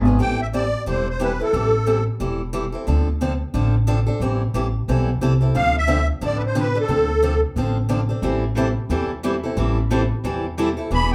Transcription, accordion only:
0, 0, Header, 1, 2, 480
1, 0, Start_track
1, 0, Key_signature, 0, "minor"
1, 0, Tempo, 335008
1, 269, Time_signature, 4, 2, 24, 8
1, 15973, End_track
2, 0, Start_track
2, 0, Title_t, "Accordion"
2, 0, Program_c, 0, 21
2, 302, Note_on_c, 0, 79, 94
2, 580, Note_off_c, 0, 79, 0
2, 591, Note_on_c, 0, 76, 85
2, 670, Note_off_c, 0, 76, 0
2, 782, Note_on_c, 0, 74, 91
2, 1214, Note_off_c, 0, 74, 0
2, 1278, Note_on_c, 0, 72, 77
2, 1548, Note_off_c, 0, 72, 0
2, 1571, Note_on_c, 0, 72, 78
2, 1726, Note_off_c, 0, 72, 0
2, 1756, Note_on_c, 0, 71, 77
2, 2028, Note_off_c, 0, 71, 0
2, 2047, Note_on_c, 0, 69, 76
2, 2925, Note_off_c, 0, 69, 0
2, 7969, Note_on_c, 0, 77, 97
2, 8254, Note_off_c, 0, 77, 0
2, 8275, Note_on_c, 0, 76, 92
2, 8703, Note_off_c, 0, 76, 0
2, 8962, Note_on_c, 0, 74, 85
2, 9137, Note_off_c, 0, 74, 0
2, 9138, Note_on_c, 0, 71, 71
2, 9202, Note_off_c, 0, 71, 0
2, 9258, Note_on_c, 0, 72, 77
2, 9408, Note_off_c, 0, 72, 0
2, 9455, Note_on_c, 0, 71, 78
2, 9715, Note_off_c, 0, 71, 0
2, 9749, Note_on_c, 0, 69, 75
2, 10614, Note_off_c, 0, 69, 0
2, 15673, Note_on_c, 0, 83, 105
2, 15921, Note_off_c, 0, 83, 0
2, 15929, Note_on_c, 0, 79, 82
2, 15973, Note_off_c, 0, 79, 0
2, 15973, End_track
0, 0, End_of_file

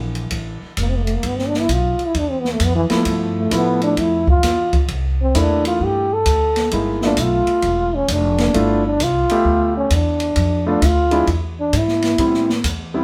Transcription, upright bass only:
0, 0, Header, 1, 3, 480
1, 0, Start_track
1, 0, Tempo, 456621
1, 1293, Time_signature, 4, 2, 24, 8
1, 13698, End_track
2, 0, Start_track
2, 0, Title_t, "Upright bass"
2, 0, Program_c, 0, 32
2, 0, Note_on_c, 0, 34, 75
2, 316, Note_off_c, 0, 34, 0
2, 329, Note_on_c, 0, 33, 69
2, 623, Note_off_c, 0, 33, 0
2, 813, Note_on_c, 0, 29, 75
2, 1279, Note_off_c, 0, 29, 0
2, 1295, Note_on_c, 0, 31, 74
2, 1761, Note_off_c, 0, 31, 0
2, 1771, Note_on_c, 0, 35, 78
2, 2066, Note_off_c, 0, 35, 0
2, 2254, Note_on_c, 0, 40, 72
2, 2721, Note_off_c, 0, 40, 0
2, 2732, Note_on_c, 0, 41, 75
2, 3027, Note_off_c, 0, 41, 0
2, 3211, Note_on_c, 0, 43, 75
2, 3680, Note_off_c, 0, 43, 0
2, 3691, Note_on_c, 0, 45, 78
2, 4160, Note_off_c, 0, 45, 0
2, 4172, Note_on_c, 0, 41, 73
2, 4641, Note_off_c, 0, 41, 0
2, 4656, Note_on_c, 0, 40, 73
2, 5123, Note_off_c, 0, 40, 0
2, 5132, Note_on_c, 0, 36, 70
2, 5601, Note_off_c, 0, 36, 0
2, 5622, Note_on_c, 0, 40, 83
2, 6087, Note_off_c, 0, 40, 0
2, 6100, Note_on_c, 0, 43, 68
2, 6566, Note_off_c, 0, 43, 0
2, 6577, Note_on_c, 0, 38, 81
2, 7044, Note_off_c, 0, 38, 0
2, 7058, Note_on_c, 0, 31, 74
2, 7525, Note_off_c, 0, 31, 0
2, 7537, Note_on_c, 0, 35, 82
2, 7831, Note_off_c, 0, 35, 0
2, 8019, Note_on_c, 0, 28, 73
2, 8485, Note_off_c, 0, 28, 0
2, 8497, Note_on_c, 0, 29, 85
2, 8964, Note_off_c, 0, 29, 0
2, 8975, Note_on_c, 0, 31, 75
2, 9443, Note_off_c, 0, 31, 0
2, 9456, Note_on_c, 0, 36, 82
2, 9750, Note_off_c, 0, 36, 0
2, 9930, Note_on_c, 0, 38, 79
2, 10400, Note_off_c, 0, 38, 0
2, 10413, Note_on_c, 0, 40, 86
2, 10881, Note_off_c, 0, 40, 0
2, 10892, Note_on_c, 0, 41, 78
2, 11360, Note_off_c, 0, 41, 0
2, 11371, Note_on_c, 0, 38, 82
2, 11839, Note_off_c, 0, 38, 0
2, 11850, Note_on_c, 0, 40, 72
2, 12318, Note_off_c, 0, 40, 0
2, 12329, Note_on_c, 0, 44, 79
2, 12798, Note_off_c, 0, 44, 0
2, 12809, Note_on_c, 0, 45, 70
2, 13277, Note_off_c, 0, 45, 0
2, 13289, Note_on_c, 0, 40, 77
2, 13698, Note_off_c, 0, 40, 0
2, 13698, End_track
3, 0, Start_track
3, 0, Title_t, "Muted upright bass strokes"
3, 650, Note_on_c, 9, 29, 34
3, 756, Note_off_c, 9, 29, 0
3, 2095, Note_on_c, 9, 29, 35
3, 2200, Note_off_c, 9, 29, 0
3, 3053, Note_on_c, 9, 29, 39
3, 3158, Note_off_c, 9, 29, 0
3, 7846, Note_on_c, 9, 29, 34
3, 7951, Note_off_c, 9, 29, 0
3, 9767, Note_on_c, 9, 29, 34
3, 9872, Note_off_c, 9, 29, 0
3, 13698, End_track
0, 0, End_of_file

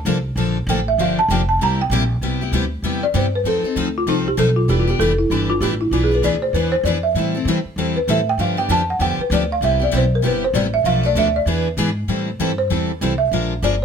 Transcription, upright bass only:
0, 0, Header, 1, 3, 480
1, 0, Start_track
1, 0, Key_signature, 0, "major"
1, 0, Tempo, 308642
1, 1529, Time_signature, 4, 2, 24, 8
1, 21527, End_track
2, 0, Start_track
2, 0, Title_t, "Upright bass"
2, 0, Program_c, 0, 32
2, 77, Note_on_c, 0, 36, 91
2, 544, Note_off_c, 0, 36, 0
2, 553, Note_on_c, 0, 34, 89
2, 1027, Note_off_c, 0, 34, 0
2, 1036, Note_on_c, 0, 33, 102
2, 1508, Note_off_c, 0, 33, 0
2, 1530, Note_on_c, 0, 31, 88
2, 1988, Note_off_c, 0, 31, 0
2, 1997, Note_on_c, 0, 29, 91
2, 2466, Note_off_c, 0, 29, 0
2, 2476, Note_on_c, 0, 36, 82
2, 2941, Note_off_c, 0, 36, 0
2, 2950, Note_on_c, 0, 34, 98
2, 3427, Note_off_c, 0, 34, 0
2, 3443, Note_on_c, 0, 36, 78
2, 3906, Note_off_c, 0, 36, 0
2, 3915, Note_on_c, 0, 38, 86
2, 4382, Note_off_c, 0, 38, 0
2, 4392, Note_on_c, 0, 40, 77
2, 4868, Note_off_c, 0, 40, 0
2, 4884, Note_on_c, 0, 43, 97
2, 5338, Note_off_c, 0, 43, 0
2, 5347, Note_on_c, 0, 41, 77
2, 5630, Note_off_c, 0, 41, 0
2, 5841, Note_on_c, 0, 38, 85
2, 6314, Note_off_c, 0, 38, 0
2, 6324, Note_on_c, 0, 36, 80
2, 6796, Note_off_c, 0, 36, 0
2, 6804, Note_on_c, 0, 35, 101
2, 7275, Note_off_c, 0, 35, 0
2, 7291, Note_on_c, 0, 28, 88
2, 7752, Note_off_c, 0, 28, 0
2, 7761, Note_on_c, 0, 29, 92
2, 8234, Note_off_c, 0, 29, 0
2, 8241, Note_on_c, 0, 31, 85
2, 8708, Note_off_c, 0, 31, 0
2, 8717, Note_on_c, 0, 33, 99
2, 9186, Note_off_c, 0, 33, 0
2, 9195, Note_on_c, 0, 35, 87
2, 9664, Note_off_c, 0, 35, 0
2, 9674, Note_on_c, 0, 38, 87
2, 10145, Note_off_c, 0, 38, 0
2, 10155, Note_on_c, 0, 40, 83
2, 10621, Note_off_c, 0, 40, 0
2, 10630, Note_on_c, 0, 41, 98
2, 11103, Note_off_c, 0, 41, 0
2, 11112, Note_on_c, 0, 45, 84
2, 11580, Note_off_c, 0, 45, 0
2, 11589, Note_on_c, 0, 52, 93
2, 11869, Note_off_c, 0, 52, 0
2, 12069, Note_on_c, 0, 40, 79
2, 12544, Note_off_c, 0, 40, 0
2, 12559, Note_on_c, 0, 45, 93
2, 13018, Note_off_c, 0, 45, 0
2, 13028, Note_on_c, 0, 43, 82
2, 13499, Note_off_c, 0, 43, 0
2, 13508, Note_on_c, 0, 41, 95
2, 13976, Note_off_c, 0, 41, 0
2, 13985, Note_on_c, 0, 40, 87
2, 14265, Note_off_c, 0, 40, 0
2, 14461, Note_on_c, 0, 38, 101
2, 14933, Note_off_c, 0, 38, 0
2, 14943, Note_on_c, 0, 36, 89
2, 15418, Note_off_c, 0, 36, 0
2, 15436, Note_on_c, 0, 35, 98
2, 15894, Note_off_c, 0, 35, 0
2, 15904, Note_on_c, 0, 31, 87
2, 16378, Note_off_c, 0, 31, 0
2, 16384, Note_on_c, 0, 33, 104
2, 16852, Note_off_c, 0, 33, 0
2, 16862, Note_on_c, 0, 35, 84
2, 17336, Note_off_c, 0, 35, 0
2, 17345, Note_on_c, 0, 38, 92
2, 17809, Note_off_c, 0, 38, 0
2, 17818, Note_on_c, 0, 40, 85
2, 18295, Note_off_c, 0, 40, 0
2, 18303, Note_on_c, 0, 44, 100
2, 18778, Note_off_c, 0, 44, 0
2, 18784, Note_on_c, 0, 45, 74
2, 19259, Note_off_c, 0, 45, 0
2, 19274, Note_on_c, 0, 43, 82
2, 19744, Note_off_c, 0, 43, 0
2, 19756, Note_on_c, 0, 40, 77
2, 20226, Note_off_c, 0, 40, 0
2, 20235, Note_on_c, 0, 36, 93
2, 20696, Note_off_c, 0, 36, 0
2, 20705, Note_on_c, 0, 34, 80
2, 21179, Note_off_c, 0, 34, 0
2, 21188, Note_on_c, 0, 31, 87
2, 21527, Note_off_c, 0, 31, 0
2, 21527, End_track
3, 0, Start_track
3, 0, Title_t, "Muted upright bass strokes"
3, 5643, Note_on_c, 9, 29, 41
3, 5799, Note_off_c, 9, 29, 0
3, 11885, Note_on_c, 9, 29, 42
3, 12041, Note_off_c, 9, 29, 0
3, 14277, Note_on_c, 9, 29, 42
3, 14433, Note_off_c, 9, 29, 0
3, 21527, End_track
0, 0, End_of_file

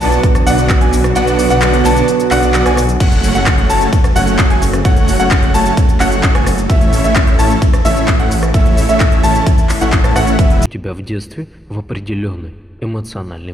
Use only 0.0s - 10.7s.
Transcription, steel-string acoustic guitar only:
0, 0, Header, 1, 2, 480
1, 0, Start_track
1, 0, Key_signature, 3, "major"
1, 0, Tempo, 461538
1, 1204, Time_signature, 4, 2, 24, 8
1, 11082, End_track
2, 0, Start_track
2, 0, Title_t, "Steel-string acoustic guitar"
2, 0, Program_c, 0, 25
2, 0, Note_on_c, 0, 47, 100
2, 0, Note_on_c, 0, 54, 91
2, 4, Note_on_c, 0, 59, 88
2, 10, Note_on_c, 0, 62, 90
2, 16, Note_on_c, 0, 66, 109
2, 1169, Note_off_c, 0, 47, 0
2, 1172, Note_off_c, 0, 54, 0
2, 1175, Note_off_c, 0, 59, 0
2, 1178, Note_off_c, 0, 62, 0
2, 1181, Note_off_c, 0, 66, 0
2, 1197, Note_on_c, 0, 47, 93
2, 1204, Note_on_c, 0, 54, 67
2, 1204, Note_on_c, 0, 59, 88
2, 1209, Note_on_c, 0, 62, 77
2, 1210, Note_on_c, 0, 66, 107
2, 1532, Note_off_c, 0, 47, 0
2, 1534, Note_off_c, 0, 54, 0
2, 1535, Note_off_c, 0, 59, 0
2, 1537, Note_off_c, 0, 62, 0
2, 1538, Note_off_c, 0, 66, 0
2, 1556, Note_on_c, 0, 47, 78
2, 1562, Note_on_c, 0, 59, 73
2, 1563, Note_on_c, 0, 54, 66
2, 1570, Note_on_c, 0, 66, 83
2, 1572, Note_on_c, 0, 62, 55
2, 1892, Note_off_c, 0, 47, 0
2, 1894, Note_off_c, 0, 54, 0
2, 1895, Note_off_c, 0, 59, 0
2, 1897, Note_off_c, 0, 62, 0
2, 1898, Note_off_c, 0, 66, 0
2, 1912, Note_on_c, 0, 47, 98
2, 1918, Note_on_c, 0, 54, 90
2, 1924, Note_on_c, 0, 59, 88
2, 1931, Note_on_c, 0, 62, 92
2, 1936, Note_on_c, 0, 66, 107
2, 3089, Note_off_c, 0, 47, 0
2, 3092, Note_off_c, 0, 54, 0
2, 3095, Note_off_c, 0, 59, 0
2, 3098, Note_off_c, 0, 62, 0
2, 3101, Note_off_c, 0, 66, 0
2, 11082, End_track
0, 0, End_of_file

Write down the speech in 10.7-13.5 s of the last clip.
тебя в детстве в определенный эмоциональный